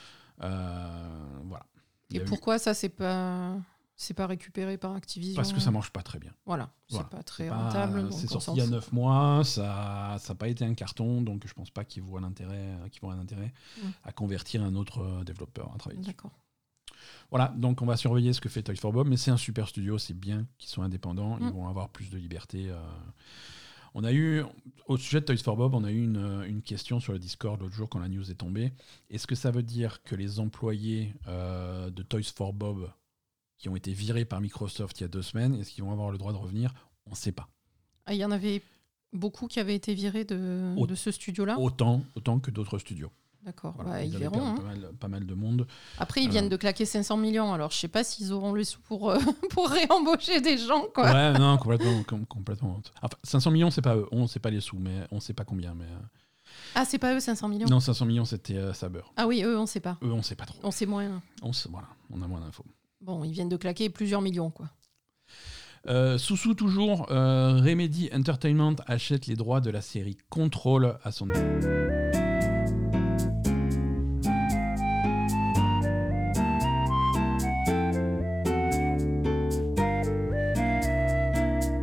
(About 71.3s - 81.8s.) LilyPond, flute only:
\new Staff \with { instrumentName = "Flute" } { \time 4/4 \key d \minor \tempo 4 = 114 a'8 b'8 d''8 e''4 r4. | r4. g''8 f''8 g''8 aes''8 a''8 | bes''8 d''8 f''8 a''8 bes''8 c'''8 a''8 ges''8 | g''8 c''8 e''8 ges''4 r4. |
f''8 a'8 d''8 f''8 e''4.~ e''16 r16 | }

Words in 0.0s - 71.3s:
Euh, voilà. Et eu- pourquoi ça, c'est pas, c'est pas récupéré par Activision Parce que ça marche pas très bien. Voilà, c'est pas très rentable. donc C'est sorti il y a fout. 9 mois, ça n'a pas été un carton, donc je pense pas qu'ils voient l'intérêt, euh, un intérêt Mm. à convertir un autre euh, développeur à travailler. D'accord. Voilà, donc on va surveiller ce que fait Toys for Bob, mais c'est un super studio, c'est bien qu'ils soient indépendants, ils Mm. vont avoir plus de liberté. euh. On a eu, au sujet de Toys for Bob, on a eu une, euh, une question sur le Discord l'autre jour quand la news est tombée. Est-ce que ça veut dire que les employés euh, de Toys for Bob qui ont été virés par Microsoft il y a deux semaines, est-ce qu'ils vont avoir le droit de revenir? On ne sait pas. Ah, Il y en avait beaucoup qui avaient été virés de, ce studio-là? Autant, autant que d'autres studios. D'accord, Voilà, bah, ils verront. hein. Pas mal, pas mal de monde. Après, ils Euh. viennent de claquer 500 millions, alors je sais pas s'ils auront le sous pour, euh, pour réembaucher des gens, quoi. Ouais, non, complètement. com- complètement. Enfin, 500 millions, c'est pas eux. On sait pas les sous, mais on sait pas combien. Mais euh, Ah, c'est pas eux, 500 millions? Non, 500 millions, c'était euh, Saber. Ah oui, eux, on sait pas. Eux, on sait pas trop. On sait moins. On sait- voilà, on a moins d'infos. Bon, ils viennent de claquer plusieurs millions, quoi. Euh, Sous-sous toujours, euh, Remedy Entertainment achète les droits de la série Control à son